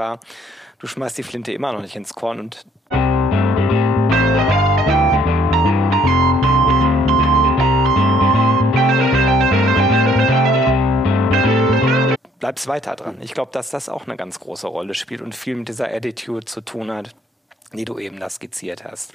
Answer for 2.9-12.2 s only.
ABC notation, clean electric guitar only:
X:1
M:4/4
L:1/8
Q:"Swing" 1/4=155
K:Cmix
V:1 name="Clean electric guitar" clef=bass
[C,G,]2 [C,A,] [C,G,] [C,G,]2 [C,A,] [C,G,] | [G,,D,]2 [G,,E,] [G,,D,] [G,,D,]2 [G,,E,] [G,,D,] | [F,,C,]2 [F,,D,] [F,,C,] [F,,C,]2 [F,,D,] [F,,C,] | [C,G,]2 [C,A,] [C,G,] [C,G,]2 [C,A,] [C,G,] |
[C,G,]2 [C,A,] [C,G,] [C,G,]2 [C,A,] [C,G,] | [C,G,]2 [C,A,] [C,G,] [C,G,]2 [C,A,] [C,G,] |]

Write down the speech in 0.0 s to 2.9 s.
war. Du schmeißt die Flinte immer noch nicht ins Korn und